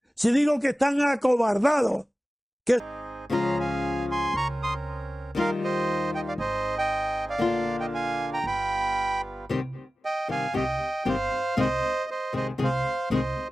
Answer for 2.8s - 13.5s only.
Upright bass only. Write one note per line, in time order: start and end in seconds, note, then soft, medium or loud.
2.80 3.25 G#1 medium
3.30 4.28 C#2 medium
4.34 5.31 C#2 medium
5.36 6.33 D#2 medium
6.38 7.35 G#1 medium
7.40 8.39 A#1 medium
8.44 9.45 G1 medium
9.51 9.72 C2 medium
10.29 10.50 G1 soft
10.54 10.76 C2 medium
11.06 11.27 G1 medium
11.57 11.79 C2 medium
12.34 12.55 C2 medium
12.59 12.81 C2 medium
13.10 13.32 C2 medium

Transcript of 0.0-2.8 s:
Si digo que están acobardados, que